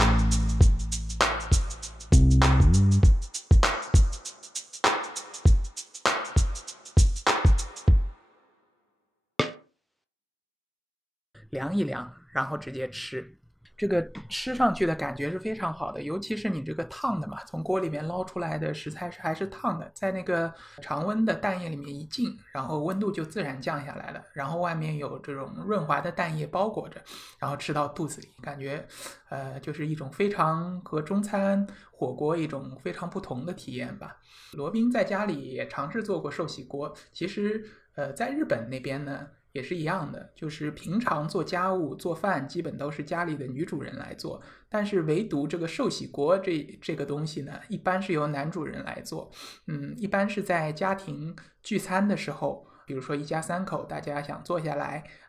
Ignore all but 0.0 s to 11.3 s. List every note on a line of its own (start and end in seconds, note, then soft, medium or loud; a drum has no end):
0.00 2.07 A1 medium
0.00 clap medium
0.00 shaker soft
0.19 shaker soft
0.31 shaker medium
0.49 shaker soft
0.61 kick loud
0.61 shaker soft
0.79 shaker soft
0.92 shaker medium
1.10 shaker soft
1.21 clap loud
1.21 shaker soft
1.40 shaker soft
1.52 kick medium
1.52 shaker medium
1.70 shaker soft
1.83 shaker soft
2.00 shaker soft
2.12 2.73 C2 medium
2.12 kick medium
2.12 shaker medium
2.31 shaker soft
2.42 clap medium
2.42 shaker soft
2.60 kick medium
2.60 shaker soft
2.73 2.97 G2 medium
2.73 shaker medium
2.91 shaker soft
3.03 kick loud
3.03 shaker soft
3.22 shaker soft
3.34 shaker medium
3.51 kick loud
3.51 shaker soft
3.64 clap medium
3.64 shaker soft
3.82 shaker soft
3.94 kick loud
3.94 shaker medium
4.13 shaker soft
4.25 shaker soft
4.43 shaker soft
4.55 shaker medium
4.73 shaker soft
4.85 clap medium
4.85 shaker soft
5.03 shaker soft
5.16 shaker medium
5.34 shaker soft
5.45 kick loud
5.45 shaker soft
5.64 shaker soft
5.77 shaker medium
5.94 shaker soft
6.06 clap medium
6.06 shaker soft
6.25 shaker soft
6.36 kick medium
6.36 shaker medium
6.55 shaker soft
6.68 shaker soft
6.85 shaker soft
6.97 kick medium
6.97 shaker medium
7.16 shaker soft
7.27 clap medium
7.27 shaker soft
7.45 kick medium
7.45 shaker soft
7.58 shaker medium
7.76 shaker soft
7.88 kick loud
9.39 cross-stick medium